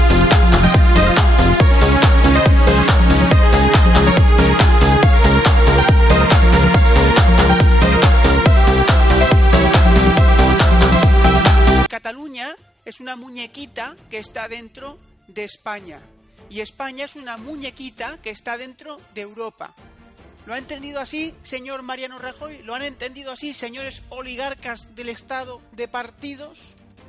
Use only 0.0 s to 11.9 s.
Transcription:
Already playing: C3 F3 G#3 F4
0.10 F1 F4, open hi-hat
0.21 F4, closed hi-hat
0.31 G#4 F5, kick, clap, closed hi-hat
0.42 F4, closed hi-hat, high conga
0.53 F1 F4, clap, open hi-hat
0.63 D#5 G5, closed hi-hat, high conga
0.74 F4, kick, closed hi-hat
0.85 F4, closed hi-hat
0.96 F1 C5 D#5, open hi-hat, high conga
1.06 F4, closed hi-hat
1.17 G#4 F5, kick, clap, closed hi-hat
1.28 F4, closed hi-hat
1.38 F1 F4, open hi-hat
1.49 F4, closed hi-hat
1.60 C#3 D#3 D#4 A#4 C#5, kick, closed hi-hat
1.71 C#4, closed hi-hat
1.81 C#2 C#4, open hi-hat
1.92 C#4, closed hi-hat
2.03 A#4 C#5, kick, clap, closed hi-hat
2.14 C#4, closed hi-hat
2.24 C#2 C#4, open hi-hat
2.35 C5 D#5, closed hi-hat
2.46 C#4, kick, closed hi-hat
2.56 C#4, closed hi-hat
2.67 C#2 G#4 C5, open hi-hat, high conga
2.78 C#4, closed hi-hat
2.88 A#4 C#5, kick, clap, closed hi-hat
2.99 C#4, closed hi-hat, high conga
3.10 C#2 C#4, open hi-hat
3.21 C#4, closed hi-hat, high conga
3.31 C5 D#5, kick, closed hi-hat
3.42 G#4, closed hi-hat
3.53 C#2 G#4, open hi-hat
3.63 G#4, closed hi-hat
3.74 C5 D#5, kick, clap, closed hi-hat
3.85 G#4, closed hi-hat, high conga
3.95 C#2 G#4, clap, open hi-hat
4.06 A#4 C#5, closed hi-hat, high conga
4.17 G#4, kick, closed hi-hat
4.27 G#4, closed hi-hat
4.38 C#2 C#4 A#4, open hi-hat, high conga
4.49 G#4, closed hi-hat
4.60 F4 G#4, kick, clap, closed hi-hat
4.70 G#4, closed hi-hat
4.81 C#2 G#4, open hi-hat
4.92 G#4, closed hi-hat
5.03 F3 A#3 F4 C#5 F5, kick, closed hi-hat
5.13 A#4, closed hi-hat
5.24 C#2 A#4, open hi-hat
5.35 A#4, closed hi-hat
5.45 C#5 F5, kick, clap, closed hi-hat
5.56 A#4, closed hi-hat
5.67 C#2 A#4, open hi-hat
5.78 A#4 G5, closed hi-hat
5.88 A#4, kick, closed hi-hat
5.99 A#4, closed hi-hat
6.10 C#2 C5 D#5, open hi-hat, high conga
6.20 A#4, closed hi-hat
6.31 C#5 F5, kick, clap, closed hi-hat
6.42 A#4, closed hi-hat, high conga
6.53 C#2 A#4, open hi-hat
6.63 A#4, closed hi-hat, high conga
6.74 C#5 F5, kick, closed hi-hat
6.85 A#4, closed hi-hat
6.96 C#2 A#4, open hi-hat
7.06 A#4, closed hi-hat
7.17 C#5 F5, kick, clap, closed hi-hat
7.28 A#4, closed hi-hat, high conga
7.38 C#2 A#4, clap, open hi-hat
7.49 A#4 G5, closed hi-hat, high conga
7.60 A#4, kick, closed hi-hat
7.71 A#4, closed hi-hat
7.81 C#2 C5 D#5, open hi-hat, high conga
7.92 A#4, closed hi-hat
8.03 C#5 F5, kick, clap, closed hi-hat
8.14 A#4, closed hi-hat
8.24 C#2 A#4, open hi-hat
8.35 A#4, closed hi-hat
8.46 C3 E3 G3 E4 C5 E5, kick, closed hi-hat
8.56 G4, closed hi-hat
8.67 C2 G4, open hi-hat
8.78 G4, closed hi-hat
8.88 C5 E5, kick, clap, closed hi-hat
8.99 G4, closed hi-hat
9.10 C2 G4, open hi-hat
9.21 C5 E5, closed hi-hat
9.31 G4, kick, closed hi-hat
9.42 G4, closed hi-hat
9.53 C2 E4 C#5, open hi-hat, high conga
9.64 G4, closed hi-hat
9.74 C5 E5, kick, clap, closed hi-hat
9.85 G4, closed hi-hat, high conga
9.96 C2 G4, open hi-hat
10.06 G4, closed hi-hat, high conga
10.17 C5 E5, kick, closed hi-hat
10.28 G4, closed hi-hat
10.39 C2 G4, open hi-hat
10.49 G4, closed hi-hat
10.60 C5 E5, kick, clap, closed hi-hat
10.71 G4, closed hi-hat, high conga
10.81 C2 G4, clap, open hi-hat
10.92 C5 E5, closed hi-hat, high conga
11.03 G4, kick, closed hi-hat
11.13 G4, closed hi-hat
11.24 C2 E5 G5, open hi-hat, high conga
11.35 G4, closed hi-hat
11.46 E5 G5, kick, clap, closed hi-hat
11.56 G4, closed hi-hat
11.67 C2 G4, open hi-hat
11.78 G4, closed hi-hat

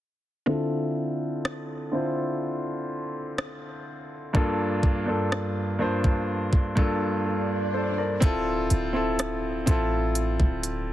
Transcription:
0.46 D3 C4 E4 F4 A4
1.45 cross-stick
1.92 D3 C4 E4 F4 C5
3.38 cross-stick
4.33 G2 A#3 D4 F4 A4, kick
4.83 kick
5.06 G2 A#3 D4 F4 A4
5.32 cross-stick
5.79 G2 A#3 D4 F4 C5
6.04 kick
6.53 kick
6.75 G2 A#3 D4 F4 A4, kick
7.26 F4 A4
7.74 A4 C5
7.98 A#4 D5
8.20 D1 C4 E4 F4 A4, kick, closed hi-hat
8.70 D1, closed hi-hat
8.93 C4 E4 F4 A4
9.19 cross-stick, closed hi-hat
9.66 A1 C4 E4 F4 A4, kick, closed hi-hat
10.15 closed hi-hat
10.40 D1, kick
10.63 closed hi-hat

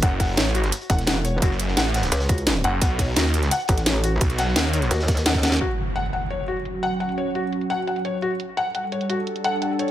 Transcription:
0.02 F#1 F#5, kick, closed hi-hat
0.20 F#5, kick, snare, closed hi-hat, open hi-hat
0.37 A1 C#5, snare, closed hi-hat
0.46 snare
0.54 F#4, closed hi-hat
0.63 snare, closed hi-hat
0.72 closed hi-hat
0.81 closed hi-hat
0.90 E1 F#5, kick, closed hi-hat
0.99 snare, closed hi-hat
1.07 F#5, snare, closed hi-hat
1.25 C#5, closed hi-hat
1.42 F#1 F#4, kick, closed hi-hat
1.51 snare
1.59 closed hi-hat
1.68 snare
1.77 A1 F#5, snare, closed hi-hat
1.86 snare
1.94 F#5, snare, closed hi-hat
2.03 snare, closed hi-hat
2.12 C#2 C#5, snare, closed hi-hat
2.20 snare, closed hi-hat
2.29 F#4, kick, closed hi-hat
2.38 closed hi-hat
2.47 snare, closed hi-hat
2.64 F#1 F#5, closed hi-hat
2.81 B1 F#5, kick, closed hi-hat
2.99 C#5, kick, snare, closed hi-hat, open hi-hat
3.16 D#2 F#4, snare, closed hi-hat
3.25 snare
3.34 closed hi-hat
3.42 snare, closed hi-hat
3.51 F#5, closed hi-hat
3.60 closed hi-hat
3.68 A1 F#5, kick, closed hi-hat
3.78 snare, closed hi-hat
3.86 C#5, snare, closed hi-hat
4.04 F#4, closed hi-hat
4.21 B1, kick, closed hi-hat
4.29 snare, closed hi-hat
4.38 F#5, snare, closed hi-hat
4.48 snare
4.56 D#2 F#5, snare, closed hi-hat
4.64 snare
4.73 C#5, closed hi-hat
4.82 snare, closed hi-hat
4.91 D#2 F#4, snare, closed hi-hat
4.99 snare, closed hi-hat
5.08 kick, snare, closed hi-hat
5.17 snare, closed hi-hat
5.26 F#5, snare, closed hi-hat
5.34 kick, snare
5.43 F#5, snare, closed hi-hat
5.52 snare
5.61 F#3 C#4 F#4, closed hi-hat, impact
5.78 closed hi-hat
5.96 F#5, closed hi-hat
6.13 F#5, closed hi-hat
6.22 closed hi-hat
6.30 C#5, closed hi-hat
6.48 F#4, closed hi-hat
6.57 closed hi-hat
6.65 closed hi-hat
6.83 F#5, closed hi-hat
7.00 F#5, closed hi-hat
7.09 closed hi-hat
7.18 C#5, closed hi-hat
7.35 F#4, closed hi-hat
7.53 closed hi-hat
7.61 closed hi-hat
7.70 F#5, closed hi-hat
7.87 F#5, closed hi-hat
7.96 closed hi-hat
8.05 C#5, closed hi-hat
8.22 F#4, closed hi-hat
8.40 G3 D4 A4, closed hi-hat
8.57 F#5, closed hi-hat
8.75 F#5, closed hi-hat
8.92 C#5, closed hi-hat
9.01 closed hi-hat
9.10 F#4, closed hi-hat
9.27 closed hi-hat
9.36 closed hi-hat
9.44 F#5, closed hi-hat
9.62 F#5, closed hi-hat
9.79 C#5, closed hi-hat

